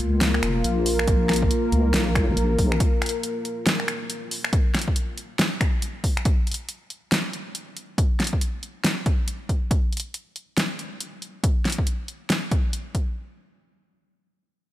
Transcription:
Already playing: analog synth pad A#3 F4 A#4
0.00 wobble bass C#2, closed hi-hat
0.21 snare, closed hi-hat
0.34 finger snap
0.43 wobble bass F1, finger snap, closed hi-hat
0.64 wobble bass A#1, closed hi-hat
0.86 open hi-hat
0.99 finger snap
1.08 kick, closed hi-hat
1.29 finger snap, snare, closed hi-hat
1.33 closed hi-hat
1.36 closed hi-hat
1.42 kick
1.51 closed hi-hat
1.72 wobble bass C#2, closed hi-hat
1.94 wobble bass B1, snare, closed hi-hat
2.15 finger snap, kick, closed hi-hat
2.29 wobble bass A#1
2.37 wobble bass A#1, closed hi-hat
2.59 wobble bass A#1, kick, open hi-hat
2.72 finger snap
2.80 kick, closed hi-hat
3.02 finger snap, closed hi-hat
3.06 closed hi-hat
3.09 closed hi-hat
3.23 closed hi-hat
3.45 closed hi-hat
3.67 snare, closed hi-hat
3.80 finger snap
3.88 finger snap, closed hi-hat
4.10 closed hi-hat
4.31 open hi-hat
4.44 finger snap
4.53 kick, closed hi-hat
4.75 finger snap, snare, closed hi-hat
4.79 closed hi-hat
4.82 closed hi-hat
4.88 kick
4.96 closed hi-hat
5.18 closed hi-hat
5.39 snare, closed hi-hat
5.61 finger snap, kick, closed hi-hat
5.82 closed hi-hat
6.04 kick, open hi-hat
6.17 finger snap, closed hi-hat
6.25 kick, closed hi-hat
6.47 closed hi-hat
6.51 closed hi-hat
6.54 closed hi-hat
6.69 closed hi-hat
6.90 closed hi-hat
7.12 snare, closed hi-hat
7.33 closed hi-hat
7.55 closed hi-hat
7.77 closed hi-hat
7.98 kick, closed hi-hat
8.20 snare, closed hi-hat
8.24 closed hi-hat
8.27 closed hi-hat
8.33 kick
8.41 closed hi-hat
8.63 closed hi-hat
8.84 snare, closed hi-hat
9.06 kick, closed hi-hat
9.28 closed hi-hat
9.49 kick, closed hi-hat
9.71 kick, closed hi-hat
9.93 closed hi-hat
9.97 closed hi-hat
10.00 closed hi-hat
10.14 closed hi-hat
10.36 closed hi-hat
10.57 snare, closed hi-hat
10.79 closed hi-hat
11.00 closed hi-hat
11.22 closed hi-hat
11.44 kick, closed hi-hat
11.65 snare, closed hi-hat
11.70 closed hi-hat
11.72 closed hi-hat
11.78 kick
11.87 closed hi-hat
12.08 closed hi-hat
12.30 snare, closed hi-hat
12.51 kick, closed hi-hat
12.73 closed hi-hat
12.95 kick, closed hi-hat

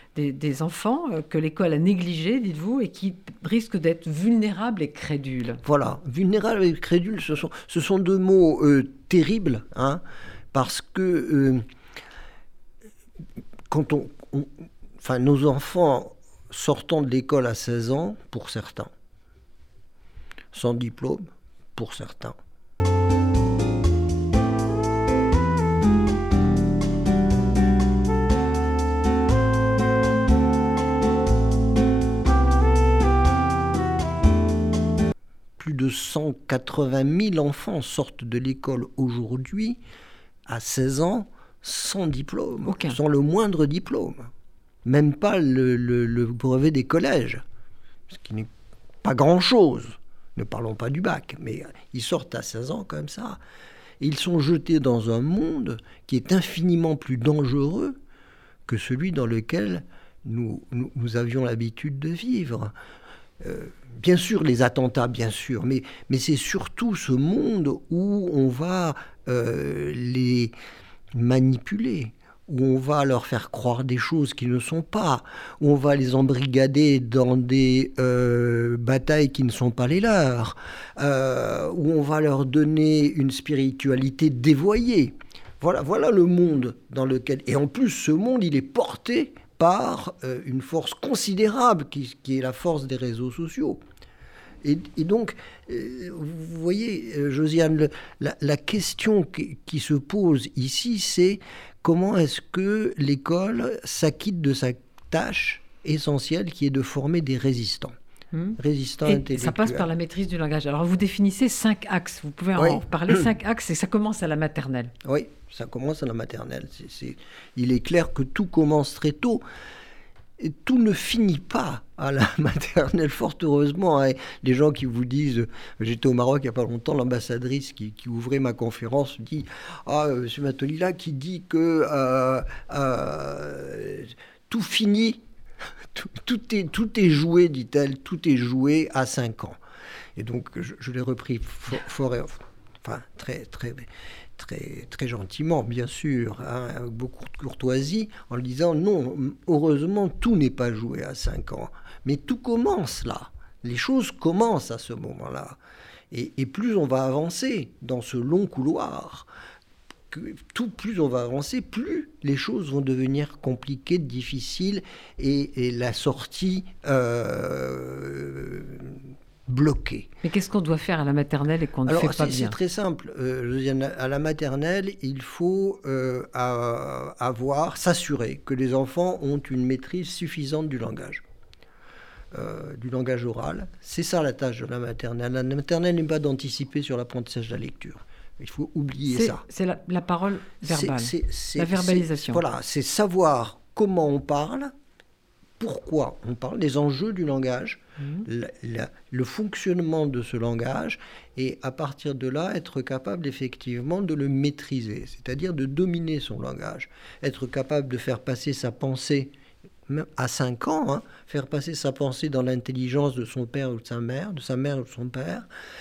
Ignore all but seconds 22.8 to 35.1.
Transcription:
Already playing: upright bass F#2, nylon-string guitar F#3 C4 D4 A4, trombone C4, flugelhorn A4
22.85 cross-stick, closed hi-hat
23.09 nylon-string guitar C4 D4 A4, kick, closed hi-hat
23.34 upright bass A1, nylon-string guitar F#3, kick, closed hi-hat
23.58 nylon-string guitar D4 F4 G#4, closed hi-hat
23.84 upright bass E2, trombone F4, cross-stick, closed hi-hat
24.09 kick, closed hi-hat
24.33 upright bass A1, nylon-string guitar A3 C4 G4 B4, trombone E4, flugelhorn G4, kick, cross-stick, closed hi-hat
24.51 flugelhorn G4
24.59 closed hi-hat
24.68 flugelhorn A4
24.83 closed hi-hat
25.07 nylon-string guitar C4 G4 B4, kick, closed hi-hat
25.32 upright bass E2, nylon-string guitar E3, flugelhorn B4, kick, cross-stick, closed hi-hat
25.57 flugelhorn A4, closed hi-hat
25.81 upright bass F1, nylon-string guitar G#3 D#4 G4, trombone F4, flugelhorn G#4, closed hi-hat
26.07 flugelhorn G4, kick, cross-stick, closed hi-hat
26.30 upright bass E1, nylon-string guitar E3 G3 D4 F#4, trombone D4, kick, closed hi-hat
26.56 closed hi-hat
26.81 cross-stick, closed hi-hat
27.05 nylon-string guitar G3 D4 F#4, kick, closed hi-hat
27.30 upright bass B1, nylon-string guitar B2, kick, closed hi-hat
27.55 nylon-string guitar G3 D4 F#4, closed hi-hat
27.80 cross-stick, closed hi-hat
28.05 flugelhorn A4, kick, closed hi-hat
28.29 upright bass D2, nylon-string guitar D3 A3 C4 F#4, trombone C4, kick, cross-stick, closed hi-hat
28.54 closed hi-hat
28.79 closed hi-hat
29.04 nylon-string guitar A3 C4 F#4, kick, closed hi-hat
29.28 upright bass A1, nylon-string guitar A2, flugelhorn C5, kick, cross-stick, closed hi-hat
29.53 closed hi-hat
29.78 nylon-string guitar A3 C4 F#4, flugelhorn C5, closed hi-hat
30.03 kick, cross-stick, closed hi-hat
30.27 upright bass D2, nylon-string guitar D3 A3 C4 F#4, flugelhorn A4, kick, closed hi-hat
30.53 closed hi-hat
30.77 cross-stick, closed hi-hat
31.02 nylon-string guitar A3 C4 F#4, kick, closed hi-hat
31.27 upright bass A1, nylon-string guitar A2, kick, closed hi-hat
31.51 closed hi-hat
31.76 nylon-string guitar A3 C4 F#4, cross-stick, closed hi-hat
32.01 kick, closed hi-hat
32.24 upright bass C2, nylon-string guitar C3 B3 E4 G4, trombone B3, flugelhorn G4, kick, cross-stick, closed hi-hat
32.45 flugelhorn G4
32.51 closed hi-hat
32.61 flugelhorn A4
32.75 closed hi-hat
33.00 nylon-string guitar B3 E4 G4, flugelhorn G4, kick, closed hi-hat
33.25 upright bass E2, nylon-string guitar C3, kick, cross-stick, closed hi-hat
33.50 closed hi-hat
33.74 nylon-string guitar B3 E4 G4, flugelhorn F#4, closed hi-hat
33.99 flugelhorn E4, kick, cross-stick, closed hi-hat
34.23 upright bass E2, nylon-string guitar E3 A3 D4 G4, trombone A3, kick, closed hi-hat
34.48 closed hi-hat
34.73 cross-stick, closed hi-hat
34.98 nylon-string guitar A3 D4 G4, kick, closed hi-hat

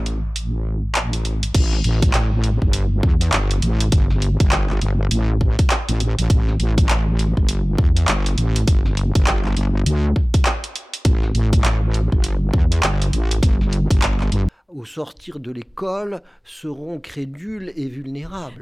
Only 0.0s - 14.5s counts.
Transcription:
Already playing: wobble bass A1
0.06 closed hi-hat
0.36 closed hi-hat
0.95 clap, closed hi-hat
1.13 closed hi-hat
1.25 closed hi-hat
1.43 closed hi-hat
1.54 wobble bass A1, kick, closed hi-hat, crash
1.73 snare
1.84 wobble bass A1, closed hi-hat
2.02 kick, closed hi-hat
2.14 wobble bass A1, clap, closed hi-hat
2.44 closed hi-hat
2.62 wobble bass G1, kick
2.73 closed hi-hat
3.03 wobble bass E2, kick
3.21 closed hi-hat
3.33 wobble bass G1, clap, closed hi-hat
3.51 closed hi-hat
3.62 wobble bass A1, closed hi-hat
3.80 closed hi-hat
3.92 wobble bass G1, kick, closed hi-hat
4.10 snare
4.22 closed hi-hat
4.40 wobble bass G1, kick, closed hi-hat
4.52 clap, closed hi-hat
4.70 clap
4.81 wobble bass G1, closed hi-hat
5.11 wobble bass A1, closed hi-hat
5.41 kick
5.59 kick, closed hi-hat
5.70 clap, closed hi-hat
5.89 wobble bass A1, closed hi-hat
6.00 closed hi-hat
6.19 wobble bass A1, closed hi-hat
6.30 wobble bass A1, kick, closed hi-hat
6.48 snare
6.60 wobble bass A1, closed hi-hat
6.78 kick, closed hi-hat
6.89 wobble bass A1, clap, closed hi-hat
7.19 closed hi-hat
7.37 wobble bass G1, kick
7.49 closed hi-hat
7.78 wobble bass E2, kick
7.97 closed hi-hat
8.08 wobble bass G1, clap, closed hi-hat
8.26 closed hi-hat
8.38 wobble bass A1, closed hi-hat
8.56 closed hi-hat
8.67 wobble bass G1, kick, closed hi-hat
8.86 snare
8.97 closed hi-hat
9.15 wobble bass G1, kick, closed hi-hat
9.27 clap, closed hi-hat
9.45 clap
9.56 wobble bass G1, closed hi-hat
9.86 wobble bass D2, closed hi-hat
10.16 kick
10.34 kick, closed hi-hat
10.46 clap, closed hi-hat
10.64 closed hi-hat
10.76 closed hi-hat
10.94 closed hi-hat
11.05 wobble bass A1, kick, closed hi-hat
11.23 snare
11.35 wobble bass A1, closed hi-hat
11.53 kick, closed hi-hat
11.64 wobble bass A1, clap, closed hi-hat
11.94 closed hi-hat
12.12 wobble bass G1, kick
12.24 closed hi-hat
12.53 wobble bass E2, kick
12.72 closed hi-hat
12.83 wobble bass G1, clap, closed hi-hat
13.02 closed hi-hat
13.13 wobble bass A1, closed hi-hat
13.31 closed hi-hat
13.43 wobble bass G1, kick, closed hi-hat
13.61 snare
13.73 closed hi-hat
13.90 wobble bass G1, kick, closed hi-hat
14.02 clap, closed hi-hat
14.21 clap
14.32 wobble bass G1, closed hi-hat

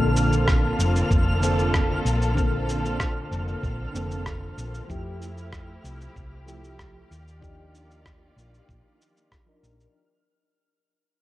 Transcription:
Already playing: fingered electric bass A#1, synth keys D3 A#3 C4 A4, string section D3 A#3 C4 F4 A4, synth texture F6
0.17 shaker
0.33 shaker
0.48 kick, cross-stick, shaker
0.79 fingered electric bass F1, shaker
0.96 shaker
1.10 fingered electric bass F1, kick, shaker
1.41 synth keys D3 A#3 C4, shaker
1.45 synth keys A4
1.59 shaker
1.74 kick, cross-stick, shaker
2.05 fingered electric bass A#1, shaker
2.22 shaker
2.35 synth keys D3 A#3 C4 A4, kick, shaker
2.69 shaker
2.85 shaker
3.00 kick, cross-stick, shaker
3.31 fingered electric bass F1, shaker
3.48 shaker
3.63 fingered electric bass A#1, kick, shaker
3.93 fingered electric bass F1, synth keys D3 A#3 C4 A4, shaker
4.11 shaker
4.26 kick, cross-stick, shaker
4.57 fingered electric bass A#1, shaker
4.74 shaker
4.87 fingered electric bass F2, synth keys F3 A3 E4, string section F3 A3 E4 G4, kick, shaker
4.91 synth keys G4
5.22 shaker
5.38 shaker
5.53 kick, cross-stick, shaker
5.84 fingered electric bass C2, shaker
6.01 shaker
6.16 fingered electric bass C2, kick, shaker
6.46 synth keys F3 A3 E4 G4, shaker
6.64 shaker
6.79 kick, cross-stick, shaker
7.10 fingered electric bass D#2, string section D#3 A#3 F4 D5, shaker
7.28 shaker
7.40 synth keys F3 D4 D#4, kick, shaker
7.44 synth keys G4
7.75 shaker
7.91 shaker
8.05 kick, cross-stick, shaker
8.36 fingered electric bass A#1, shaker
8.54 shaker
8.69 fingered electric bass A#1, kick, shaker
9.02 shaker
9.17 shaker
9.32 kick, cross-stick, shaker
9.46 synth keys F3 D4 D#4 A#4
9.63 fingered electric bass A#1, shaker
9.80 shaker

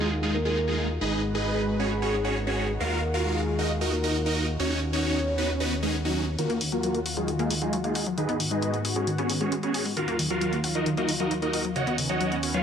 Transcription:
Already playing: analog synth bass D#2, analog synth pad D#3 D#4 F4 F#4, soft synth lead G#4
0.00 supersaw synth G#3 D#4 F4 G#4
0.23 supersaw synth G#3 D#4 F4 G#4
0.34 soft synth lead A#4
0.45 supersaw synth G#3 D#4 F4 G#4
0.68 supersaw synth G#3 D#4 F4 G#4
1.01 analog synth bass G#1, analog synth pad G#3 F#4 B4, supersaw synth D#4 G#4 B4 D#5, soft synth lead G#4
1.35 supersaw synth D#4 G#4 B4 D#5
1.80 supersaw synth C#4 F#4 G#4 C#5
2.02 supersaw synth C#4 F#4 G#4 C#5
2.24 supersaw synth C#4 F#4 G#4 C#5
2.47 supersaw synth C#4 F#4 G#4 C#5
2.80 analog synth bass D#2, analog synth pad D#3 F4, supersaw synth F4 F#4 A#4 F5, soft synth lead A#4
3.14 supersaw synth F4 F#4 A#4 F5
3.25 soft synth lead G#4
3.59 supersaw synth D#4 F#4 A#4 D#5
3.81 supersaw synth D#4 F#4 A#4 D#5
3.92 soft synth lead A#4
4.04 supersaw synth D#4 F#4 A#4 D#5
4.26 supersaw synth D#4 F#4 A#4 D#5
4.59 analog synth bass D#2, analog synth pad D#3 B3 C#4, supersaw synth C#4 D#4 F#4 C#5, soft synth lead C#5
4.93 supersaw synth C#4 D#4 F#4 C#5
5.38 supersaw synth B3 D#4 F#4 B4
5.60 supersaw synth B3 D#4 F#4 B4
5.83 supersaw synth G#3 C#4 D#4 G#4
6.05 supersaw synth F#3 C#4 D#4 F#4
6.39 analog synth pad D#2 D#3 F4 F#4, synth arpeggio sound D#3, supersaw synth A#3 F4 F#4 A#4, closed hi-hat
6.50 synth arpeggio sound A#3, closed hi-hat
6.61 synth arpeggio sound D#3, open hi-hat
6.72 synth arpeggio sound F#3, supersaw synth A#3 F4 F#4 A#4, closed hi-hat
6.83 synth arpeggio sound F#3, closed hi-hat
6.94 synth arpeggio sound A#3, closed hi-hat
7.06 synth arpeggio sound F#4, open hi-hat
7.17 synth arpeggio sound F#3, supersaw synth G#3 D#4 F4 G#4, closed hi-hat
7.28 synth arpeggio sound D#3, closed hi-hat
7.39 supersaw synth G#3 D#4 F4 G#4, synth arpeggio sound A#3, closed hi-hat
7.50 synth arpeggio sound D#3, open hi-hat
7.62 synth arpeggio sound F#3, supersaw synth G#3 D#4 F4 G#4, closed hi-hat
7.73 synth arpeggio sound F#3, closed hi-hat
7.84 supersaw synth G#3 D#4 F4 G#4, synth arpeggio sound A#3, closed hi-hat
7.95 synth arpeggio sound F#4, open hi-hat
8.06 synth arpeggio sound F#3, closed hi-hat
8.18 analog synth pad G#2 B3 F#4, synth arpeggio sound D#3, supersaw synth D#4 G#4 B4 D#5, closed hi-hat
8.29 synth arpeggio sound B3, closed hi-hat
8.40 synth arpeggio sound D#3, open hi-hat
8.51 synth arpeggio sound G#3, supersaw synth D#4 G#4 B4 D#5, closed hi-hat
8.62 synth arpeggio sound G#3, closed hi-hat
8.73 synth arpeggio sound B3, closed hi-hat
8.85 synth arpeggio sound G#4, open hi-hat
8.96 synth arpeggio sound G#3, supersaw synth C#4 F#4 G#4 C#5, closed hi-hat
9.07 synth arpeggio sound D#3, closed hi-hat
9.18 synth arpeggio sound B3, supersaw synth C#4 F#4 G#4 C#5, closed hi-hat
9.29 synth arpeggio sound D#3, open hi-hat
9.41 synth arpeggio sound G#3, supersaw synth C#4 F#4 G#4 C#5, closed hi-hat
9.52 synth arpeggio sound G#3, closed hi-hat
9.63 synth arpeggio sound B3, supersaw synth C#4 F#4 G#4 C#5, closed hi-hat
9.74 synth arpeggio sound G#4, open hi-hat
9.85 synth arpeggio sound G#3, open hi-hat
9.97 analog synth pad D#2 F#3 F4, synth arpeggio sound D#3, supersaw synth F4 F#4 A#4 F5, closed hi-hat
10.08 synth arpeggio sound A#3, closed hi-hat
10.19 synth arpeggio sound D#3, open hi-hat
10.30 synth arpeggio sound F#3, supersaw synth F4 F#4 A#4 F5, closed hi-hat
10.41 synth arpeggio sound F#3, closed hi-hat
10.53 synth arpeggio sound A#3, closed hi-hat
10.64 synth arpeggio sound F#4, open hi-hat
10.75 synth arpeggio sound F#3, supersaw synth D#4 F#4 A#4 D#5, closed hi-hat
10.86 synth arpeggio sound D#3, closed hi-hat
10.97 synth arpeggio sound A#3, supersaw synth D#4 F#4 A#4 D#5, closed hi-hat
11.09 synth arpeggio sound D#3, open hi-hat
11.20 synth arpeggio sound F#3, supersaw synth D#4 F#4 A#4 D#5
11.31 synth arpeggio sound F#3, closed hi-hat
11.42 synth arpeggio sound A#3, supersaw synth D#4 F#4 A#4 D#5, closed hi-hat
11.53 synth arpeggio sound F#4, open hi-hat
11.65 synth arpeggio sound F#3, closed hi-hat
11.76 synth arpeggio sound C#3, analog synth pad B3 C#4, supersaw synth F#4 C#5 D#5 F#5, closed hi-hat
11.87 synth arpeggio sound B3, closed hi-hat
11.98 synth arpeggio sound C#3, open hi-hat
12.09 synth arpeggio sound F#3, supersaw synth F#4 C#5 D#5 F#5, closed hi-hat
12.21 synth arpeggio sound F#3, closed hi-hat
12.32 synth arpeggio sound B3, closed hi-hat
12.43 synth arpeggio sound F#4, open hi-hat
12.54 synth arpeggio sound F#3, supersaw synth F4 B4 C#5 F5, closed hi-hat

